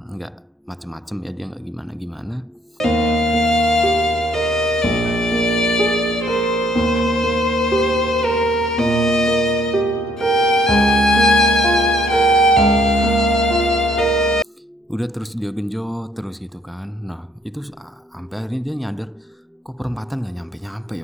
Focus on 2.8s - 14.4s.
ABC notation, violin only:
X:1
M:4/4
L:1/8
Q:1/4=62
K:Ebmix
V:1 name="Violin"
f3 e =d3 c- | c3 B e2 z g | [K:Bbdor] a3 g f3 e |]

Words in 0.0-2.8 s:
nggak macem-macem ya dia nggak gimana gimana